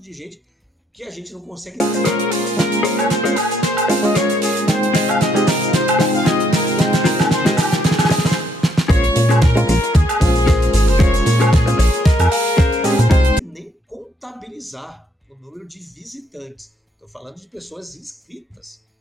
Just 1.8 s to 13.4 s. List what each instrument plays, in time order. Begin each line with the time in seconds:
Already playing: reed electric piano G#3, string machine A#3 G#4 C6, trumpet section G#4
1.80 reed electric piano C#4 F4, shaker
1.92 trumpet section C5, muted clean electric guitar stroke, shaker
2.04 clean electric guitar G#4 A#4 C5 C#5, trumpet section A#4, snare, closed hi-hat, shaker
2.19 closed hi-hat
2.32 trumpet section F4, open hi-hat, shaker
2.46 open hi-hat, shaker
2.57 reed electric piano G#3 C#4 F4, trumpet section A#4, string machine A#4, snare, closed hi-hat, shaker
2.72 closed hi-hat, shaker
2.83 clean electric guitar G#4 A#4 C5 C#5, open hi-hat, shaker
2.98 trumpet section C#5, closed hi-hat, high woodblock, shaker
3.10 trumpet section C5, snare, closed hi-hat, shaker
3.24 reed electric piano G#3 C4 C#4 F4, clean electric guitar G#4 A#4 C5 C#5, closed hi-hat, shaker
3.36 trumpet section G#4, open hi-hat, high woodblock, shaker
3.50 muted clean electric guitar stroke, closed hi-hat, shaker
3.63 trumpet section C5, snare, closed hi-hat, shaker
3.77 closed hi-hat, high woodblock, shaker
3.88 reed electric piano G#3 C4 C#4 F4, muted clean electric guitar stroke, open hi-hat, shaker
4.03 reed electric piano G#3 C#4 F4, trumpet section D#5, muted clean electric guitar stroke, open hi-hat, shaker
4.15 clean electric guitar G#4 A#4 C5 C#5, trumpet section C#5, snare, closed hi-hat, shaker
4.30 closed hi-hat, shaker
4.42 trumpet section G#4, open hi-hat, shaker
4.57 closed hi-hat, shaker
4.67 string machine C3 G#3 D#4 F4 C5, reed electric piano G#3 C4 D#4 G5, trumpet section C5, snare, closed hi-hat, shaker
4.83 closed hi-hat
4.93 clean electric guitar C4 F4 G#4 D#5, snare, open hi-hat, shaker
5.08 trumpet section F5, closed hi-hat, high woodblock, shaker
5.21 trumpet section D#5, snare, closed hi-hat, shaker
5.34 reed electric piano G#3 C4 D#4 G4, clean electric guitar C4 F4 G#4 D#5, closed hi-hat, shaker
5.47 trumpet section A#4, snare, open hi-hat, shaker
5.60 muted clean electric guitar stroke, closed hi-hat, shaker
5.73 trumpet section C5, snare, closed hi-hat, shaker
5.88 closed hi-hat, high woodblock, shaker
5.99 reed electric piano G#3 C4 D#4 G5, muted clean electric guitar stroke, snare, open hi-hat, shaker
6.13 trumpet section F5, muted clean electric guitar stroke, shaker
6.25 clean electric guitar C4 F4 G#4 D#5, trumpet section D#5, snare, closed hi-hat, shaker
6.40 closed hi-hat
6.53 trumpet section A#4, snare, open hi-hat, shaker
6.67 open hi-hat, shaker
6.78 reed electric piano G#3 C4 D#4 G5, string machine A#4, trumpet section C5, snare, closed hi-hat, shaker
6.93 snare, closed hi-hat, shaker
7.04 clean electric guitar C4 F4 G#4 A#4, snare, open hi-hat, shaker
7.19 snare, closed hi-hat, high woodblock, shaker
7.31 trumpet section C5, snare, closed hi-hat, shaker
7.45 reed electric piano G#3 C4 D#4 G4, clean electric guitar C4 F4 G#4 D#5, snare, closed hi-hat, shaker
7.57 trumpet section G4, snare, open hi-hat, high woodblock, shaker
7.71 muted clean electric guitar stroke, snare, closed hi-hat, shaker
7.84 trumpet section G#4, snare, closed hi-hat, shaker
7.91 snare
7.99 snare, closed hi-hat, high woodblock, shaker
8.05 snare
8.09 muted clean electric guitar stroke, snare, open hi-hat, shaker
8.18 snare
8.24 trumpet section C5, muted clean electric guitar stroke, snare, open hi-hat, shaker
8.31 snare
8.63 snare
8.77 snare
8.88 analog synth bass A#1, reed electric piano G#3 C#4 F4 C#5, clean electric guitar C#4 G#4 A#4 C5, string machine G#4 A#4 C6, trumpet section C#5, kick, closed hi-hat, shaker
9.04 closed hi-hat
9.15 analog synth bass A#2, muted clean electric guitar stroke, open hi-hat, shaker
9.29 clean electric guitar C#4 G#4 A#4 C5, closed hi-hat, high woodblock, shaker
9.42 trumpet section A#4, kick, snare, closed hi-hat, shaker
9.55 reed electric piano G#3 C4 C#4 F4, muted clean electric guitar stroke, closed hi-hat, shaker
9.67 analog synth bass A#1, muted clean electric guitar stroke, open hi-hat, shaker
9.82 muted clean electric guitar stroke, closed hi-hat, shaker
9.94 analog synth bass D#2, trumpet section G#4, muted clean electric guitar stroke, kick, closed hi-hat, shaker
10.09 closed hi-hat, high woodblock, shaker
10.20 analog synth bass A#1, reed electric piano G#3 C#4 F4 C5, kick, open hi-hat, shaker
10.36 shaker
10.47 clean electric guitar C#4 G#4 A#4 C5, kick, snare, closed hi-hat, shaker
10.62 closed hi-hat, shaker
10.74 analog synth bass G#1, trumpet section G#4, open hi-hat, shaker
10.88 analog synth bass F1, trumpet section C5, open hi-hat, shaker
10.99 reed electric piano G#3 C#4 F4 C#5, clean electric guitar C#4 G#4 A#4 C5, trumpet section C#5, kick, closed hi-hat, shaker
11.14 closed hi-hat, shaker
11.26 analog synth bass A#2, muted clean electric guitar stroke, open hi-hat, shaker
11.40 clean electric guitar C#4 G#4 A#4 C5, closed hi-hat, high woodblock, shaker
11.53 trumpet section G#4, kick, snare, closed hi-hat, shaker
11.66 reed electric piano G#3 C4 C#4 F4, muted clean electric guitar stroke, closed hi-hat, shaker
11.78 analog synth bass A#1, clean electric guitar C#5, muted clean electric guitar stroke, open hi-hat, shaker
11.92 muted clean electric guitar stroke, closed hi-hat, shaker
12.04 trumpet section A#4, clean electric guitar D#5, muted clean electric guitar stroke, kick, snare, closed hi-hat, shaker
12.19 analog synth bass F2, closed hi-hat, high woodblock, shaker
12.31 clean electric guitar F5, open hi-hat, shaker
12.46 open hi-hat, shaker
12.57 clean electric guitar C#4 G#4 A#4 C5 F5, kick, snare, closed hi-hat, shaker
12.72 closed hi-hat, shaker
12.84 analog synth bass A#2, reed electric piano G#3 C4 C#4 G4, trumpet section G#4, clean electric guitar G#5, open hi-hat, shaker
12.99 analog synth bass A#2, trumpet section C5, closed hi-hat, shaker
13.10 analog synth bass C2, reed electric piano G#3 C4 D#4 G5, clean electric guitar D#4 F4 G#4 C5, trumpet section C5, string machine C5 F5 D#6, kick, closed hi-hat, shaker
13.25 closed hi-hat
13.36 muted clean electric guitar stroke